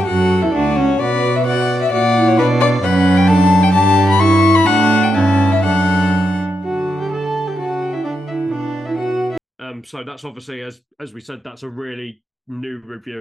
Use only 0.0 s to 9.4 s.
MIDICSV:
0, 0, Header, 1, 5, 480
1, 0, Start_track
1, 0, Key_signature, 2, "major"
1, 0, Tempo, 458015
1, 77, Time_signature, 2, 2, 24, 8
1, 4395, Tempo, 474684
1, 5355, Tempo, 493421
1, 7275, Tempo, 464037
1, 9613, End_track
2, 0, Start_track
2, 0, Title_t, "Violin"
2, 0, Program_c, 0, 40
2, 61, Note_on_c, 0, 78, 97
2, 442, Note_on_c, 0, 76, 83
2, 458, Note_off_c, 0, 78, 0
2, 548, Note_off_c, 0, 76, 0
2, 555, Note_on_c, 0, 74, 94
2, 801, Note_on_c, 0, 73, 101
2, 816, Note_off_c, 0, 74, 0
2, 1045, Note_on_c, 0, 74, 112
2, 1060, Note_off_c, 0, 73, 0
2, 1424, Note_on_c, 0, 76, 94
2, 1440, Note_off_c, 0, 74, 0
2, 1525, Note_off_c, 0, 76, 0
2, 1531, Note_on_c, 0, 78, 109
2, 1890, Note_off_c, 0, 78, 0
2, 1905, Note_on_c, 0, 76, 99
2, 2006, Note_off_c, 0, 76, 0
2, 2013, Note_on_c, 0, 74, 108
2, 2387, Note_on_c, 0, 73, 113
2, 2402, Note_off_c, 0, 74, 0
2, 2488, Note_off_c, 0, 73, 0
2, 2494, Note_on_c, 0, 71, 117
2, 2578, Note_off_c, 0, 71, 0
2, 2730, Note_on_c, 0, 74, 122
2, 2814, Note_off_c, 0, 74, 0
2, 2964, Note_on_c, 0, 78, 115
2, 3326, Note_on_c, 0, 79, 112
2, 3342, Note_off_c, 0, 78, 0
2, 3429, Note_on_c, 0, 81, 124
2, 3445, Note_off_c, 0, 79, 0
2, 3802, Note_on_c, 0, 79, 120
2, 3817, Note_off_c, 0, 81, 0
2, 3901, Note_off_c, 0, 79, 0
2, 3907, Note_on_c, 0, 81, 125
2, 4264, Note_off_c, 0, 81, 0
2, 4284, Note_on_c, 0, 83, 127
2, 4394, Note_on_c, 0, 85, 127
2, 4410, Note_off_c, 0, 83, 0
2, 4753, Note_on_c, 0, 83, 127
2, 4768, Note_off_c, 0, 85, 0
2, 4864, Note_on_c, 0, 78, 127
2, 4879, Note_off_c, 0, 83, 0
2, 5243, Note_on_c, 0, 79, 106
2, 5258, Note_off_c, 0, 78, 0
2, 5353, Note_on_c, 0, 81, 109
2, 5367, Note_off_c, 0, 79, 0
2, 5721, Note_on_c, 0, 76, 103
2, 5735, Note_off_c, 0, 81, 0
2, 5828, Note_off_c, 0, 76, 0
2, 5834, Note_on_c, 0, 78, 101
2, 6555, Note_off_c, 0, 78, 0
2, 6815, Note_on_c, 0, 81, 41
2, 7245, Note_off_c, 0, 81, 0
2, 7279, Note_on_c, 0, 81, 41
2, 7751, Note_off_c, 0, 81, 0
2, 7764, Note_on_c, 0, 81, 41
2, 8005, Note_on_c, 0, 79, 42
2, 8020, Note_off_c, 0, 81, 0
2, 8240, Note_on_c, 0, 78, 41
2, 8255, Note_off_c, 0, 79, 0
2, 8707, Note_off_c, 0, 78, 0
2, 8713, Note_on_c, 0, 78, 45
2, 9186, Note_off_c, 0, 78, 0
2, 9201, Note_on_c, 0, 78, 47
2, 9613, Note_off_c, 0, 78, 0
2, 9613, End_track
3, 0, Start_track
3, 0, Title_t, "Violin"
3, 0, Program_c, 1, 40
3, 71, Note_on_c, 1, 69, 79
3, 571, Note_on_c, 1, 66, 85
3, 587, Note_off_c, 1, 69, 0
3, 1046, Note_off_c, 1, 66, 0
3, 1052, Note_on_c, 1, 71, 94
3, 1523, Note_off_c, 1, 71, 0
3, 1537, Note_on_c, 1, 74, 88
3, 2011, Note_off_c, 1, 74, 0
3, 2022, Note_on_c, 1, 78, 102
3, 2500, Note_on_c, 1, 74, 93
3, 2516, Note_off_c, 1, 78, 0
3, 2970, Note_on_c, 1, 71, 103
3, 2985, Note_off_c, 1, 74, 0
3, 3450, Note_on_c, 1, 69, 88
3, 3466, Note_off_c, 1, 71, 0
3, 3910, Note_off_c, 1, 69, 0
3, 3916, Note_on_c, 1, 67, 106
3, 4399, Note_on_c, 1, 64, 102
3, 4415, Note_off_c, 1, 67, 0
3, 4872, Note_on_c, 1, 66, 99
3, 4887, Note_off_c, 1, 64, 0
3, 5351, Note_off_c, 1, 66, 0
3, 5357, Note_on_c, 1, 64, 81
3, 5830, Note_on_c, 1, 69, 82
3, 5845, Note_off_c, 1, 64, 0
3, 6567, Note_off_c, 1, 69, 0
3, 6808, Note_on_c, 1, 78, 45
3, 7134, Note_off_c, 1, 78, 0
3, 7163, Note_on_c, 1, 79, 50
3, 7262, Note_off_c, 1, 79, 0
3, 7268, Note_on_c, 1, 81, 52
3, 7637, Note_on_c, 1, 79, 46
3, 7652, Note_off_c, 1, 81, 0
3, 7750, Note_off_c, 1, 79, 0
3, 7756, Note_on_c, 1, 78, 52
3, 8114, Note_on_c, 1, 76, 52
3, 8130, Note_off_c, 1, 78, 0
3, 8224, Note_off_c, 1, 76, 0
3, 8230, Note_on_c, 1, 74, 49
3, 8313, Note_off_c, 1, 74, 0
3, 8472, Note_on_c, 1, 76, 52
3, 8555, Note_off_c, 1, 76, 0
3, 8709, Note_on_c, 1, 74, 57
3, 9069, Note_on_c, 1, 76, 57
3, 9085, Note_off_c, 1, 74, 0
3, 9188, Note_off_c, 1, 76, 0
3, 9194, Note_on_c, 1, 78, 57
3, 9547, Note_off_c, 1, 78, 0
3, 9551, Note_on_c, 1, 76, 57
3, 9613, Note_off_c, 1, 76, 0
3, 9613, End_track
4, 0, Start_track
4, 0, Title_t, "Viola"
4, 0, Program_c, 2, 41
4, 73, Note_on_c, 2, 66, 96
4, 444, Note_on_c, 2, 64, 88
4, 460, Note_off_c, 2, 66, 0
4, 562, Note_off_c, 2, 64, 0
4, 568, Note_on_c, 2, 62, 92
4, 807, Note_off_c, 2, 62, 0
4, 815, Note_on_c, 2, 61, 79
4, 1049, Note_off_c, 2, 61, 0
4, 1054, Note_on_c, 2, 66, 79
4, 1500, Note_off_c, 2, 66, 0
4, 1534, Note_on_c, 2, 66, 77
4, 2010, Note_off_c, 2, 66, 0
4, 2025, Note_on_c, 2, 66, 85
4, 2109, Note_off_c, 2, 66, 0
4, 2263, Note_on_c, 2, 64, 78
4, 2499, Note_on_c, 2, 62, 82
4, 2515, Note_off_c, 2, 64, 0
4, 2957, Note_off_c, 2, 62, 0
4, 2964, Note_on_c, 2, 61, 103
4, 3442, Note_on_c, 2, 62, 92
4, 3458, Note_off_c, 2, 61, 0
4, 3913, Note_off_c, 2, 62, 0
4, 3919, Note_on_c, 2, 62, 98
4, 4389, Note_off_c, 2, 62, 0
4, 4396, Note_on_c, 2, 64, 88
4, 4861, Note_off_c, 2, 64, 0
4, 4872, Note_on_c, 2, 62, 104
4, 5322, Note_off_c, 2, 62, 0
4, 5353, Note_on_c, 2, 61, 90
4, 5822, Note_off_c, 2, 61, 0
4, 5829, Note_on_c, 2, 62, 75
4, 6588, Note_off_c, 2, 62, 0
4, 6812, Note_on_c, 2, 66, 58
4, 7137, Note_off_c, 2, 66, 0
4, 7173, Note_on_c, 2, 67, 60
4, 7272, Note_off_c, 2, 67, 0
4, 7278, Note_on_c, 2, 69, 53
4, 7648, Note_on_c, 2, 67, 59
4, 7664, Note_off_c, 2, 69, 0
4, 7748, Note_off_c, 2, 67, 0
4, 7754, Note_on_c, 2, 66, 60
4, 8128, Note_on_c, 2, 64, 60
4, 8144, Note_off_c, 2, 66, 0
4, 8230, Note_off_c, 2, 64, 0
4, 8237, Note_on_c, 2, 62, 57
4, 8319, Note_off_c, 2, 62, 0
4, 8474, Note_on_c, 2, 64, 57
4, 8719, Note_on_c, 2, 62, 69
4, 8734, Note_off_c, 2, 64, 0
4, 9077, Note_off_c, 2, 62, 0
4, 9093, Note_on_c, 2, 64, 63
4, 9138, Note_off_c, 2, 64, 0
4, 9197, Note_on_c, 2, 66, 66
4, 9548, Note_off_c, 2, 66, 0
4, 9576, Note_on_c, 2, 64, 62
4, 9613, Note_off_c, 2, 64, 0
4, 9613, End_track
5, 0, Start_track
5, 0, Title_t, "Cello"
5, 0, Program_c, 3, 42
5, 69, Note_on_c, 3, 42, 92
5, 440, Note_on_c, 3, 40, 84
5, 455, Note_off_c, 3, 42, 0
5, 558, Note_off_c, 3, 40, 0
5, 564, Note_on_c, 3, 38, 95
5, 809, Note_on_c, 3, 37, 81
5, 824, Note_off_c, 3, 38, 0
5, 1045, Note_off_c, 3, 37, 0
5, 1051, Note_on_c, 3, 47, 83
5, 1976, Note_off_c, 3, 47, 0
5, 2020, Note_on_c, 3, 46, 96
5, 2493, Note_on_c, 3, 47, 102
5, 2509, Note_off_c, 3, 46, 0
5, 2960, Note_off_c, 3, 47, 0
5, 2966, Note_on_c, 3, 42, 101
5, 3912, Note_on_c, 3, 43, 98
5, 3927, Note_off_c, 3, 42, 0
5, 4863, Note_off_c, 3, 43, 0
5, 4869, Note_on_c, 3, 45, 109
5, 5356, Note_on_c, 3, 43, 101
5, 5370, Note_off_c, 3, 45, 0
5, 5830, Note_on_c, 3, 42, 86
5, 5845, Note_off_c, 3, 43, 0
5, 6604, Note_off_c, 3, 42, 0
5, 6811, Note_on_c, 3, 50, 44
5, 7759, Note_on_c, 3, 49, 47
5, 7774, Note_off_c, 3, 50, 0
5, 8229, Note_off_c, 3, 49, 0
5, 8235, Note_on_c, 3, 50, 52
5, 8705, Note_off_c, 3, 50, 0
5, 8715, Note_on_c, 3, 47, 50
5, 9613, Note_off_c, 3, 47, 0
5, 9613, End_track
0, 0, End_of_file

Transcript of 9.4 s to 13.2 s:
Um, so that's obviously as as we said, that's a really new review.